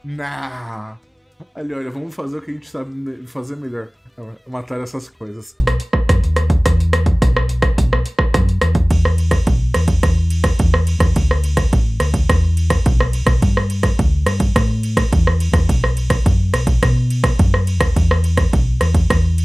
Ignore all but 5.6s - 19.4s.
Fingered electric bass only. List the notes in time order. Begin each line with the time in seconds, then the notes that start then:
Already playing: B1
6.09 F#2
6.24 D#2
6.65 E2
7.22 B1
7.78 B1
8.34 F#2
8.62 E2
8.90 E2
9.47 B1
9.75 E2
10.03 E2
10.60 E2
10.99 E2
11.16 D2
11.73 A1
12.00 D2
12.29 E2
12.86 B1
13.25 B1
13.42 G2
13.99 D2
14.26 G2
14.56 A2
15.13 E2
15.52 E2
15.69 B1
16.26 F#2
16.53 B1
16.82 B2
17.39 F#2
17.79 D#2
17.96 E2
18.53 B1
18.81 E2
19.10 E2